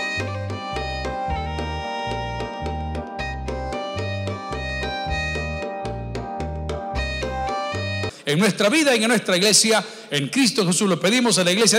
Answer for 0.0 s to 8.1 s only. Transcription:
Already playing: hammered dulcimer G3 C4 D#4 G4, fiddle D#5
0.17 fingered electric bass G2, fiddle C5, davul high
0.28 fiddle D5
0.35 fiddle C5
0.49 hammered dulcimer G3 C4 D#4 G4, fiddle D5, davul high
0.73 fingered electric bass C2, fiddle D#5, davul high
0.90 davul high
1.05 hammered dulcimer G3 C4 D#4 G4, fiddle C5, davul high
1.28 fingered electric bass D#2, fiddle A#4, davul low
1.36 fiddle A4
1.44 fiddle A#4, davul high
1.56 hammered dulcimer G3 A#3 D#4 G4, davul high
1.73 davul high
1.82 hammered dulcimer G3 A#3 D#4 G4
1.99 davul high
2.07 fingered electric bass A#1
2.11 davul high
2.38 hammered dulcimer G3 A#3 D#4 G4, davul high
2.54 davul high
2.62 fingered electric bass D#2
2.66 davul high
2.80 davul high
2.95 hammered dulcimer G3 A#3 D#4 G4, davul high
3.07 davul high
3.19 fingered electric bass C2, fiddle D#5, davul low
3.34 davul high
3.47 hammered dulcimer G3 C4 D#4 G4, fiddle C5, davul high
3.72 hammered dulcimer G3 C4 D#4 G4, fiddle D5, davul high
3.96 fingered electric bass G2, fiddle D#5, davul high
4.25 hammered dulcimer G3 C4 D#4 G4, fiddle D5, davul high
4.51 fingered electric bass C2, fiddle D#5, davul high
4.69 davul high
4.81 hammered dulcimer G3 C4 D#4 G4, fiddle G5, davul high
5.06 fingered electric bass D#2, fiddle D#5, davul low
5.23 davul high
5.35 hammered dulcimer G3 A#3 D#4 G4, davul high
5.60 hammered dulcimer G3 A#3 D#4 G4, davul high
5.84 fingered electric bass A#1, davul high
6.15 hammered dulcimer G3 A#3 D#4 G4, davul high
6.39 fingered electric bass D#2, davul high
6.56 davul high
6.69 hammered dulcimer G3 A#3 D#4 G4, davul high
6.93 fingered electric bass C2, fiddle D#5, davul low
7.10 davul high
7.22 hammered dulcimer G3 C4 D#4 G4, fiddle C5, davul high
7.48 hammered dulcimer G3 C4 D#4 G4, fiddle D5, davul high
7.73 fingered electric bass G2, fiddle D#5, davul high
8.03 hammered dulcimer G3 C4 D#4 G4, davul high

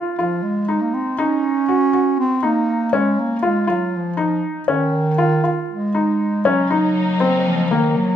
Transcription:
Already playing: felt piano F4
0.17 bass clarinet F3, felt piano F4
0.43 bass clarinet G#3
0.68 felt piano D#4
0.81 bass clarinet A#3
0.94 bass clarinet C4
1.18 bass clarinet C#4, felt piano D#4
1.69 felt piano F#4
1.93 felt piano F#4
2.20 bass clarinet C4
2.43 bass clarinet A#3, felt piano D#4
2.93 bass clarinet G#3, felt piano C#4
3.19 bass clarinet A#3
3.43 bass clarinet G#3, felt piano F4
3.67 bass clarinet F#3, felt piano F4
3.96 bass clarinet F3
4.17 felt piano D#4
4.68 bass clarinet D#3, felt piano C#4
5.18 felt piano F4
5.44 felt piano F4
5.70 bass clarinet G#3
5.95 felt piano D#4
6.45 string section C#3 F#3 A#3 D#4, bass clarinet F#3, felt piano C#4
6.71 felt piano D#4
7.20 felt piano C4
7.47 bass clarinet F3
7.71 bass clarinet D#3, felt piano A#3
7.97 bass clarinet F#3

